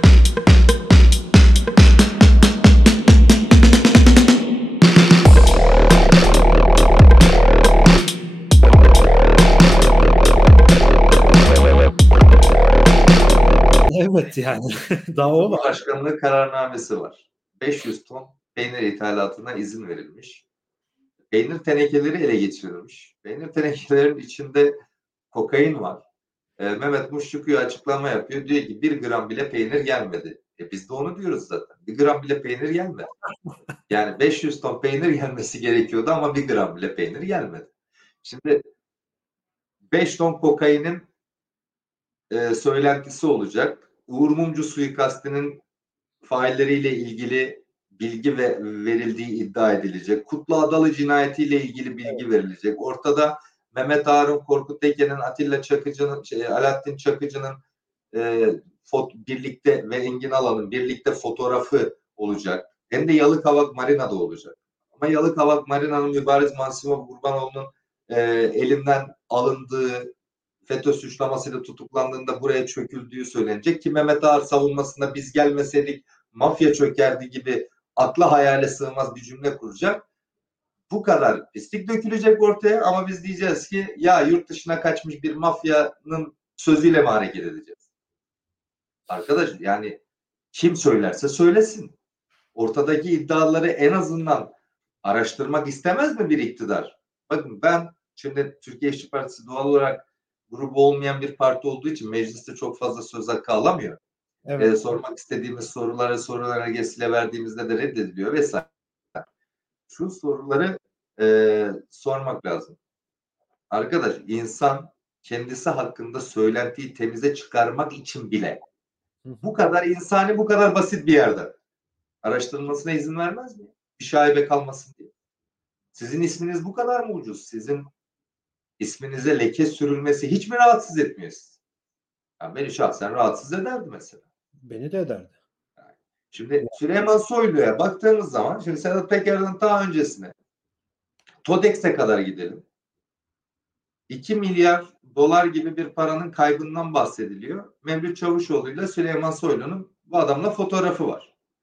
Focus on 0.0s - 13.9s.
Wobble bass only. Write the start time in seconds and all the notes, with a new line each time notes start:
5.25 D#1
5.59 D#1
6.24 D#1
6.67 D#1
6.89 D#1
7.33 D#1
7.78 D1
8.63 A#1
8.73 D#1
9.07 D#1
9.52 D1
9.72 D#1
10.15 D#1
10.37 D#1
10.81 D#1
11.24 D#1
11.46 C#2
12.11 F#1
12.21 D#1
12.54 D#1
13.20 D#1
13.63 D#1
13.85 D#1